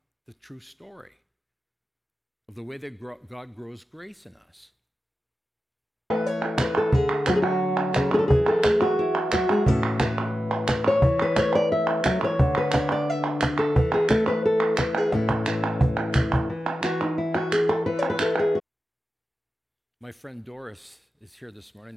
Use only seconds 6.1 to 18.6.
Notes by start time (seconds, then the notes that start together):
Already playing: E3 A3 A4
6.10 B4
6.26 C#5
6.58 B4, cajon slap, clap
6.75 A4, cajon slap, clap
6.93 D3 G#4, cajon bass
7.26 F#3 F#4, cajon slap, clap
7.36 G#4
7.42 F#4
7.94 C#3, cajon slap, clap
8.14 D3 G#4
8.19 A4
8.28 E3 G#4, cajon bass
8.48 A4
8.64 A3 G#4, cajon slap, clap
8.82 F#4
8.99 E4
9.32 F#3 F#4, cajon slap, clap
9.49 G#3 G#4, cajon slap
9.66 A2 E3 C#4 F#4 A4, cajon bass
10.00 E3 B4, cajon slap, clap
10.18 clap
10.68 cajon slap, clap
10.86 C#5, cajon slap
11.02 E3, cajon bass
11.22 B4
11.36 A3 C#5, cajon slap, clap
11.55 D5
11.72 E5
12.04 F#3, cajon slap, clap
12.22 E3 C#5, cajon slap
12.39 D3, cajon bass
12.57 B4
12.71 D4 C#5, cajon slap, clap
12.92 D5
13.10 E5
13.41 cajon slap, clap
13.59 A4
13.75 E3, cajon bass
13.94 G#4
14.09 A3 A4, cajon slap, clap
14.27 B4
14.45 A4
14.77 B4, cajon slap, clap
14.95 G#4, clap
15.12 A2 E3 C#4 E4 A4, cajon slap
15.29 cajon slap
15.46 E3, clap
15.81 cajon bass
16.14 cajon bass, clap
16.33 cajon bass
16.50 E3
16.83 E3 F#4, clap
17.01 D#4
17.18 E4
17.35 F#4
17.52 G#4, clap
17.69 A4
17.86 E3 B4
17.99 C#5
18.10 B4
18.19 E4 A4, clap
18.36 G#4, clap
18.55 F#4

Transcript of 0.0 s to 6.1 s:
the true story of the way that God grows grace in us.